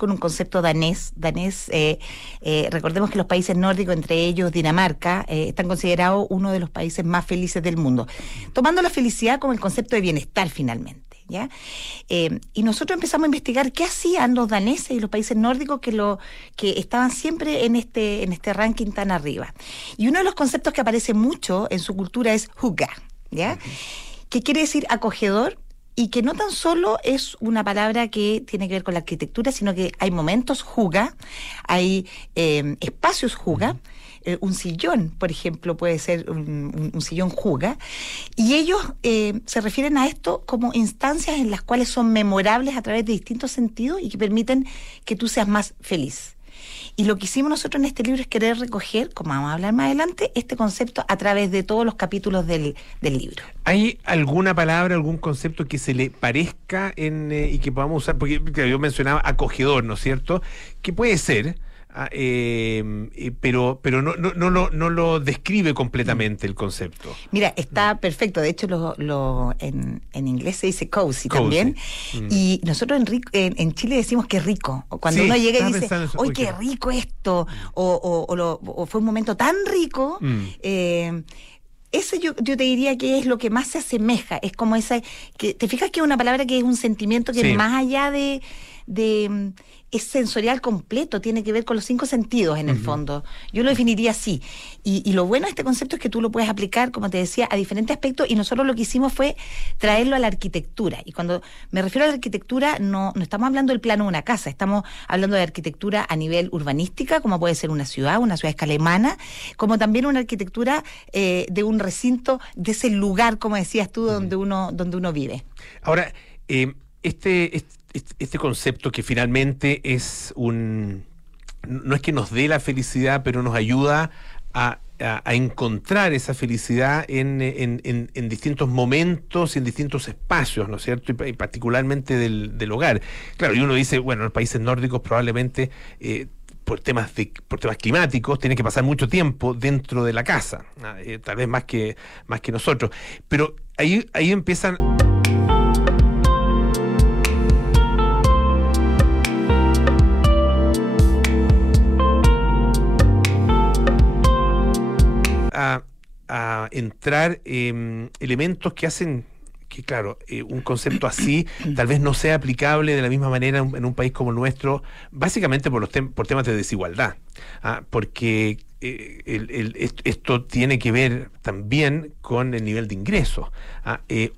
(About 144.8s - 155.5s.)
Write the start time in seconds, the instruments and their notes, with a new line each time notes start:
Already playing: 808-style bass G1, analog synth pad C3 G3 A#3 F4 G4
144.99 808-style bass G2, kick, cross-stick, closed hi-hat
145.25 finger snap, closed hi-hat
145.49 808-style bass G1, clean electric guitar A4
145.75 closed hi-hat
145.87 cross-stick
145.99 808-style bass G1, kick
146.24 808-style bass G1, analog synth pad A4, clean electric guitar C5, kick, closed hi-hat
146.74 closed hi-hat
146.99 808-style bass G1, kick, closed hi-hat
147.24 808-style bass D2, finger snap, closed hi-hat
147.37 808-style bass G1
147.50 808-style bass G1, kick
147.74 808-style bass G1, clean electric guitar A#4, kick, closed hi-hat
147.98 clean electric guitar A4
148.24 808-style bass C2, analog synth pad G3 A#3 E4 G4, clean electric guitar C5, kick, closed hi-hat
148.74 closed hi-hat
148.99 808-style bass C2, kick, cross-stick, closed hi-hat
149.25 finger snap, closed hi-hat
149.49 808-style bass C2, clean electric guitar A#4
149.75 closed hi-hat
149.87 cross-stick
149.99 808-style bass C2, kick
150.24 808-style bass C2, analog synth pad A4, clean electric guitar D5, kick, closed hi-hat
150.74 closed hi-hat
150.99 808-style bass C2, kick, open hi-hat
151.24 finger snap, closed hi-hat
151.50 808-style bass C2, kick
151.74 808-style bass C2, kick, closed hi-hat
151.99 clean electric guitar C5
152.24 808-style bass G1, analog synth pad G3 F4 G4, clean electric guitar A#4, kick, closed hi-hat
152.74 closed hi-hat
152.99 808-style bass G2, kick, cross-stick, closed hi-hat
153.25 finger snap, closed hi-hat
153.49 808-style bass G1, clean electric guitar A4
153.75 closed hi-hat
153.87 cross-stick
153.99 808-style bass G1, kick
154.24 808-style bass G1, clean electric guitar C5, kick, closed hi-hat
154.74 closed hi-hat
154.99 808-style bass G1, kick, closed hi-hat
155.24 808-style bass D2, finger snap, closed hi-hat
155.37 808-style bass G1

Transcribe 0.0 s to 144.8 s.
con un concepto danés. Danés, eh, eh, recordemos que los países nórdicos, entre ellos Dinamarca, eh, están considerados uno de los países más felices del mundo, tomando la felicidad como el concepto de bienestar finalmente. ¿Ya? Eh, y nosotros empezamos a investigar qué hacían los daneses y los países nórdicos que lo que estaban siempre en este en este ranking tan arriba. Y uno de los conceptos que aparece mucho en su cultura es hugga, ¿ya? Que quiere decir acogedor y que no tan solo es una palabra que tiene que ver con la arquitectura, sino que hay momentos juga, hay eh, espacios juga, eh, un sillón, por ejemplo, puede ser un, sillón juga, y ellos eh, se refieren a esto como instancias en las cuales son memorables a través de distintos sentidos y que permiten que tú seas más feliz. Y lo que hicimos nosotros en este libro es querer recoger, como vamos a hablar más adelante, este concepto a través de todos los capítulos del, del libro. ¿Hay alguna palabra, algún concepto que se le parezca en, eh, y que podamos usar? Porque yo mencionaba acogedor, ¿no es cierto? Que puede ser, eh, eh, pero, pero no, no, no, lo, no lo describe completamente el concepto. Mira, está perfecto. De hecho, lo, lo- en, en inglés se dice cozy, Cozy. también. Mm. Y nosotros en, rico- en, en Chile decimos que rico. Cuando Sí, uno llega y dice, pensando eso. ¡ay, Uy, qué rico esto! O, o- o lo- o fue un momento tan rico. Mm. eh, ese yo, yo te diría que es lo que más se asemeja, es como esa, que te fijas que es una palabra que es un sentimiento que Sí. más allá de, de es sensorial completo, tiene que ver con los cinco sentidos en el fondo. Yo lo definiría así. Y, y lo bueno de este concepto es que tú lo puedes aplicar, como te decía, a diferentes aspectos y nosotros lo que hicimos fue traerlo a la arquitectura. Y cuando me refiero a la arquitectura, no, no estamos hablando del plano de una casa, estamos hablando de arquitectura a nivel urbanística, como puede ser una ciudad, una ciudad escalemana, como también una arquitectura eh, de un recinto, de ese lugar, como decías tú, donde uno, donde uno vive. Ahora, eh, este, este, este concepto que finalmente es un... No es que nos dé la felicidad, pero nos ayuda a, a- encontrar esa felicidad en, en- en- distintos momentos y en distintos espacios, ¿no es cierto? Y, pa- y particularmente del, del hogar. Claro, y uno dice, bueno, en los países nórdicos probablemente... eh, por temas de, por temas climáticos tiene que pasar mucho tiempo dentro de la casa eh, tal vez más que más que nosotros pero ahí ahí empiezan